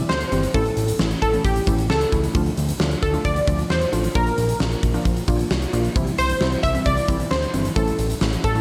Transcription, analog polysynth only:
0, 0, Header, 1, 2, 480
1, 0, Start_track
1, 0, Key_signature, -1, "minor"
1, 0, Tempo, 451128
1, 579, Time_signature, 4, 2, 24, 8
1, 9155, End_track
2, 0, Start_track
2, 0, Title_t, "Analog polysynth"
2, 0, Program_c, 0, 90
2, 96, Note_on_c, 0, 72, 94
2, 544, Note_off_c, 0, 72, 0
2, 578, Note_on_c, 0, 69, 86
2, 1025, Note_off_c, 0, 69, 0
2, 1296, Note_on_c, 0, 69, 104
2, 1521, Note_off_c, 0, 69, 0
2, 1540, Note_on_c, 0, 67, 103
2, 1986, Note_off_c, 0, 67, 0
2, 2018, Note_on_c, 0, 69, 91
2, 2353, Note_off_c, 0, 69, 0
2, 3220, Note_on_c, 0, 69, 93
2, 3443, Note_off_c, 0, 69, 0
2, 3457, Note_on_c, 0, 74, 112
2, 3940, Note_on_c, 0, 72, 102
2, 3953, Note_off_c, 0, 74, 0
2, 4420, Note_on_c, 0, 70, 95
2, 4434, Note_off_c, 0, 72, 0
2, 5337, Note_off_c, 0, 70, 0
2, 6581, Note_on_c, 0, 72, 104
2, 7027, Note_off_c, 0, 72, 0
2, 7055, Note_on_c, 0, 76, 105
2, 7297, Note_on_c, 0, 74, 112
2, 7304, Note_off_c, 0, 76, 0
2, 7776, Note_on_c, 0, 72, 95
2, 7792, Note_off_c, 0, 74, 0
2, 8257, Note_on_c, 0, 69, 88
2, 8272, Note_off_c, 0, 72, 0
2, 8704, Note_off_c, 0, 69, 0
2, 8982, Note_on_c, 0, 69, 102
2, 9155, Note_off_c, 0, 69, 0
2, 9155, End_track
0, 0, End_of_file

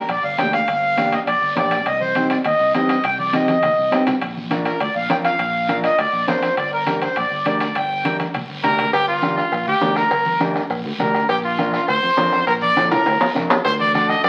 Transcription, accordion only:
0, 0, Header, 1, 2, 480
1, 0, Start_track
1, 0, Key_signature, -2, "minor"
1, 0, Tempo, 294840
1, 1107, Time_signature, 4, 2, 24, 8
1, 23261, End_track
2, 0, Start_track
2, 0, Title_t, "Accordion"
2, 0, Program_c, 0, 21
2, 164, Note_on_c, 0, 74, 90
2, 380, Note_off_c, 0, 74, 0
2, 386, Note_on_c, 0, 77, 83
2, 610, Note_off_c, 0, 77, 0
2, 631, Note_on_c, 0, 79, 97
2, 853, Note_off_c, 0, 79, 0
2, 879, Note_on_c, 0, 77, 96
2, 1837, Note_on_c, 0, 75, 80
2, 1862, Note_off_c, 0, 77, 0
2, 1943, Note_off_c, 0, 75, 0
2, 2071, Note_on_c, 0, 74, 93
2, 2516, Note_off_c, 0, 74, 0
2, 2547, Note_on_c, 0, 74, 84
2, 3031, Note_on_c, 0, 75, 93
2, 3042, Note_off_c, 0, 74, 0
2, 3272, Note_on_c, 0, 72, 91
2, 3276, Note_off_c, 0, 75, 0
2, 3716, Note_off_c, 0, 72, 0
2, 3754, Note_on_c, 0, 74, 70
2, 3860, Note_off_c, 0, 74, 0
2, 4000, Note_on_c, 0, 75, 90
2, 4440, Note_off_c, 0, 75, 0
2, 4468, Note_on_c, 0, 75, 89
2, 4957, Note_on_c, 0, 79, 91
2, 4961, Note_off_c, 0, 75, 0
2, 5175, Note_off_c, 0, 79, 0
2, 5195, Note_on_c, 0, 74, 76
2, 5433, Note_on_c, 0, 75, 85
2, 5438, Note_off_c, 0, 74, 0
2, 6564, Note_off_c, 0, 75, 0
2, 7585, Note_on_c, 0, 70, 78
2, 7808, Note_off_c, 0, 70, 0
2, 7829, Note_on_c, 0, 74, 86
2, 8050, Note_off_c, 0, 74, 0
2, 8072, Note_on_c, 0, 77, 80
2, 8292, Note_off_c, 0, 77, 0
2, 8300, Note_on_c, 0, 79, 92
2, 8409, Note_off_c, 0, 79, 0
2, 8541, Note_on_c, 0, 77, 96
2, 9437, Note_off_c, 0, 77, 0
2, 9504, Note_on_c, 0, 75, 88
2, 9739, Note_on_c, 0, 74, 92
2, 9751, Note_off_c, 0, 75, 0
2, 10188, Note_off_c, 0, 74, 0
2, 10219, Note_on_c, 0, 72, 83
2, 10668, Note_off_c, 0, 72, 0
2, 10702, Note_on_c, 0, 74, 87
2, 10926, Note_off_c, 0, 74, 0
2, 10955, Note_on_c, 0, 70, 83
2, 11396, Note_off_c, 0, 70, 0
2, 11430, Note_on_c, 0, 72, 75
2, 11668, Note_on_c, 0, 74, 89
2, 11674, Note_off_c, 0, 72, 0
2, 12140, Note_off_c, 0, 74, 0
2, 12164, Note_on_c, 0, 74, 81
2, 12635, Note_on_c, 0, 79, 89
2, 12648, Note_off_c, 0, 74, 0
2, 13300, Note_off_c, 0, 79, 0
2, 23261, End_track
0, 0, End_of_file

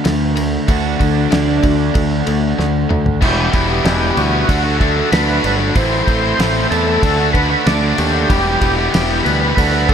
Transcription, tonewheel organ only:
0, 0, Header, 1, 2, 480
1, 0, Start_track
1, 0, Key_signature, 1, "minor"
1, 0, Tempo, 634249
1, 520, Time_signature, 4, 2, 24, 8
1, 7522, End_track
2, 0, Start_track
2, 0, Title_t, "Tonewheel organ"
2, 0, Program_c, 0, 16
2, 2462, Note_on_c, 0, 67, 76
2, 3159, Note_on_c, 0, 66, 94
2, 3194, Note_off_c, 0, 67, 0
2, 3611, Note_off_c, 0, 66, 0
2, 3640, Note_on_c, 0, 69, 82
2, 3864, Note_off_c, 0, 69, 0
2, 3876, Note_on_c, 0, 71, 89
2, 4213, Note_off_c, 0, 71, 0
2, 4360, Note_on_c, 0, 72, 94
2, 5050, Note_off_c, 0, 72, 0
2, 5076, Note_on_c, 0, 69, 117
2, 5528, Note_off_c, 0, 69, 0
2, 5549, Note_on_c, 0, 71, 90
2, 5803, Note_off_c, 0, 71, 0
2, 5803, Note_on_c, 0, 74, 98
2, 6042, Note_on_c, 0, 67, 91
2, 6049, Note_off_c, 0, 74, 0
2, 6508, Note_off_c, 0, 67, 0
2, 6517, Note_on_c, 0, 67, 102
2, 6969, Note_off_c, 0, 67, 0
2, 6998, Note_on_c, 0, 71, 101
2, 7222, Note_off_c, 0, 71, 0
2, 7231, Note_on_c, 0, 71, 91
2, 7479, Note_on_c, 0, 69, 101
2, 7483, Note_off_c, 0, 71, 0
2, 7522, Note_off_c, 0, 69, 0
2, 7522, End_track
0, 0, End_of_file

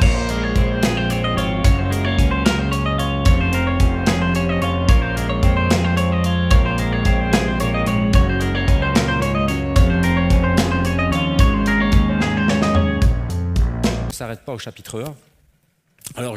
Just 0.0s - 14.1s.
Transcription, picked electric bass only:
0, 0, Header, 1, 2, 480
1, 0, Start_track
1, 0, Key_signature, -5, "minor"
1, 0, Tempo, 541516
1, 21, Time_signature, 6, 3, 24, 8
1, 12505, End_track
2, 0, Start_track
2, 0, Title_t, "Picked electric bass"
2, 0, Program_c, 0, 34
2, 11, Note_on_c, 0, 34, 91
2, 472, Note_off_c, 0, 34, 0
2, 492, Note_on_c, 0, 34, 81
2, 1182, Note_off_c, 0, 34, 0
2, 1205, Note_on_c, 0, 32, 83
2, 1441, Note_off_c, 0, 32, 0
2, 1452, Note_on_c, 0, 30, 91
2, 1912, Note_off_c, 0, 30, 0
2, 1931, Note_on_c, 0, 37, 93
2, 2861, Note_off_c, 0, 37, 0
2, 2885, Note_on_c, 0, 29, 95
2, 3348, Note_off_c, 0, 29, 0
2, 3365, Note_on_c, 0, 29, 85
2, 4057, Note_off_c, 0, 29, 0
2, 4084, Note_on_c, 0, 29, 80
2, 4320, Note_off_c, 0, 29, 0
2, 4326, Note_on_c, 0, 34, 99
2, 4788, Note_off_c, 0, 34, 0
2, 4809, Note_on_c, 0, 41, 97
2, 5738, Note_off_c, 0, 41, 0
2, 5768, Note_on_c, 0, 34, 93
2, 6228, Note_off_c, 0, 34, 0
2, 6250, Note_on_c, 0, 34, 85
2, 6939, Note_off_c, 0, 34, 0
2, 6969, Note_on_c, 0, 34, 84
2, 7201, Note_off_c, 0, 34, 0
2, 7212, Note_on_c, 0, 30, 99
2, 7670, Note_off_c, 0, 30, 0
2, 7686, Note_on_c, 0, 37, 96
2, 8616, Note_off_c, 0, 37, 0
2, 8648, Note_on_c, 0, 29, 93
2, 9108, Note_off_c, 0, 29, 0
2, 9132, Note_on_c, 0, 29, 84
2, 9820, Note_off_c, 0, 29, 0
2, 9845, Note_on_c, 0, 39, 88
2, 10079, Note_off_c, 0, 39, 0
2, 10092, Note_on_c, 0, 32, 101
2, 10551, Note_off_c, 0, 32, 0
2, 10566, Note_on_c, 0, 39, 96
2, 11500, Note_off_c, 0, 39, 0
2, 11538, Note_on_c, 0, 34, 84
2, 11768, Note_off_c, 0, 34, 0
2, 11777, Note_on_c, 0, 41, 93
2, 12009, Note_off_c, 0, 41, 0
2, 12016, Note_on_c, 0, 34, 74
2, 12505, Note_off_c, 0, 34, 0
2, 12505, End_track
0, 0, End_of_file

